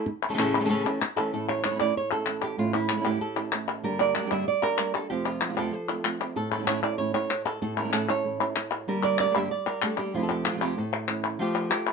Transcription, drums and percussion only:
0.39 clap medium
1.02 clap medium
1.64 clap medium
2.26 clap medium
2.42 clap soft
2.89 clap medium
3.52 clap medium
4.15 clap medium
4.78 clap medium
5.41 clap medium
6.05 clap medium
6.68 clap medium
7.31 clap medium
7.93 clap medium
8.56 clap medium
9.18 clap medium
9.82 clap medium
10.45 clap medium
11.08 clap medium
11.71 clap medium

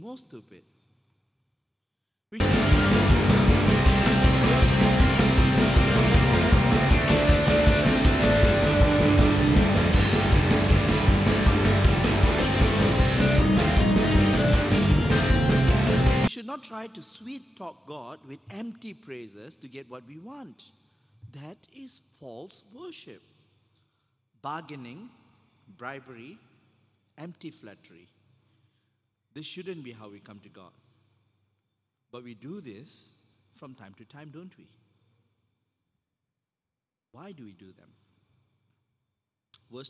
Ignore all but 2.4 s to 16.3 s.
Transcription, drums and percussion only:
2.54 snare loud
2.72 kick loud
2.72 ride medium
2.92 snare loud
3.09 kick loud
3.09 ride medium
3.30 snare loud
3.48 kick loud
3.48 snare medium
3.68 snare loud
3.86 kick loud
3.86 ride medium
3.86 crash loud
4.06 snare loud
4.24 kick loud
4.24 ride medium
4.44 snare loud
4.62 kick loud
4.62 ride medium
4.81 snare loud
5.00 kick loud
5.00 ride medium
5.19 snare loud
5.38 kick loud
5.38 ride medium
5.58 snare loud
5.76 kick loud
5.76 ride medium
5.96 snare loud
6.14 kick loud
6.14 ride medium
6.34 snare loud
6.52 kick loud
6.52 ride medium
6.72 snare loud
6.91 kick loud
6.91 ride medium
7.10 snare loud
7.29 kick loud
7.29 ride medium
7.48 snare loud
7.67 kick loud
7.67 ride medium
7.86 snare loud
8.05 kick loud
8.05 ride medium
8.24 snare loud
8.43 kick loud
8.43 snare medium
8.63 snare medium
8.81 kick loud
9.00 snare medium
9.19 kick loud
9.19 snare medium
9.56 kick loud
9.56 snare loud
9.75 snare loud
9.93 kick loud
9.93 crash loud
9.93 crash medium
10.13 snare loud
10.32 kick loud
10.32 crash medium
10.51 snare loud
10.70 kick loud
10.70 crash medium
10.89 snare loud
11.07 kick loud
11.07 crash medium
11.27 snare loud
11.46 kick loud
11.46 crash medium
11.65 snare loud
11.84 kick loud
11.84 crash medium
12.04 snare loud
12.23 kick loud
12.23 snare medium
12.61 kick loud
12.61 snare medium
12.81 snare medium
13.00 kick loud
13.00 crash loud
13.20 snare loud
13.38 kick loud
13.38 open hi-hat medium
13.58 snare medium
13.77 kick loud
13.77 open hi-hat medium
13.96 snare loud
14.14 kick medium
14.14 open hi-hat soft
14.34 snare loud
14.53 kick loud
14.53 open hi-hat medium
14.72 snare loud
14.92 kick loud
14.92 open hi-hat medium
15.10 snare loud
15.30 kick medium
15.30 open hi-hat medium
15.49 snare loud
15.68 kick loud
15.68 open hi-hat medium
15.87 snare loud
16.05 kick loud
16.05 open hi-hat medium
16.24 snare loud

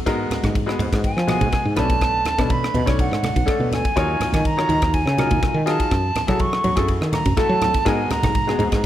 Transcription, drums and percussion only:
0.07 kick medium
0.07 cross-stick medium
0.07 ride medium
0.31 cross-stick medium
0.31 ride medium
0.31 low conga medium
0.43 kick medium
0.43 cross-stick medium
0.43 ride medium
0.43 high conga medium
0.55 kick loud
0.55 ride medium
0.69 cross-stick medium
0.79 ride medium
0.79 low conga medium
0.93 kick medium
0.93 cross-stick medium
0.93 ride medium
1.04 kick medium
1.04 ride medium
1.18 cross-stick medium
1.28 cross-stick medium
1.28 ride medium
1.28 high conga medium
1.41 kick medium
1.41 ride medium
1.41 high conga medium
1.52 kick loud
1.52 cross-stick medium
1.52 ride medium
1.76 cross-stick medium
1.76 ride medium
1.76 low conga medium
1.90 kick medium
1.90 ride medium
2.01 kick medium
2.01 cross-stick medium
2.01 ride medium
2.25 cross-stick medium
2.25 ride medium
2.25 low conga medium
2.38 kick medium
2.38 cross-stick medium
2.38 ride medium
2.38 high conga medium
2.50 kick loud
2.50 ride medium
2.64 cross-stick medium
2.74 ride soft
2.74 high conga medium
2.74 low conga medium
2.87 kick medium
2.87 cross-stick medium
2.87 ride medium
2.99 kick medium
2.99 ride medium
3.13 cross-stick medium
3.23 cross-stick medium
3.23 ride medium
3.23 high conga medium
3.36 kick medium
3.36 ride medium
3.36 high conga medium
3.48 kick loud
3.48 cross-stick medium
3.48 ride medium
3.60 high conga medium
3.72 cross-stick medium
3.72 ride medium
3.72 low conga medium
3.85 kick medium
3.85 ride medium
3.97 kick medium
3.97 cross-stick medium
3.97 ride medium
4.20 cross-stick medium
4.20 ride medium
4.20 low conga medium
4.33 kick medium
4.33 cross-stick medium
4.33 ride medium
4.33 high conga medium
4.45 kick loud
4.45 ride medium
4.59 cross-stick medium
4.69 ride medium
4.69 low conga medium
4.82 kick medium
4.82 cross-stick medium
4.82 ride medium
4.94 kick medium
4.94 ride medium
5.07 cross-stick medium
5.18 cross-stick medium
5.18 ride medium
5.18 high conga medium
5.31 kick medium
5.31 ride medium
5.31 high conga medium
5.42 kick loud
5.42 cross-stick medium
5.42 ride medium
5.67 cross-stick medium
5.67 ride medium
5.80 kick medium
5.80 ride medium
5.91 kick medium
5.91 cross-stick medium
5.91 ride medium
6.15 cross-stick medium
6.15 ride medium
6.15 low conga medium
6.28 kick medium
6.28 cross-stick medium
6.28 ride medium
6.28 high conga medium
6.39 kick loud
6.39 ride medium
6.53 cross-stick medium
6.64 ride medium
6.64 low conga medium
6.77 kick medium
6.77 cross-stick medium
6.77 ride medium
6.88 kick medium
6.88 ride medium
7.02 cross-stick medium
7.13 cross-stick medium
7.13 ride medium
7.13 high conga medium
7.25 kick medium
7.25 ride medium
7.25 high conga medium
7.37 kick loud
7.37 cross-stick medium
7.37 ride medium
7.61 cross-stick medium
7.61 ride medium
7.61 low conga medium
7.74 kick medium
7.74 ride medium
7.86 kick medium
7.86 cross-stick medium
7.86 ride medium
8.10 cross-stick medium
8.10 ride medium
8.10 low conga medium
8.23 kick medium
8.23 cross-stick medium
8.23 ride medium
8.23 high conga medium
8.35 kick loud
8.35 ride medium
8.49 cross-stick medium
8.60 ride medium
8.60 low conga medium
8.72 kick medium
8.72 cross-stick medium
8.72 ride medium

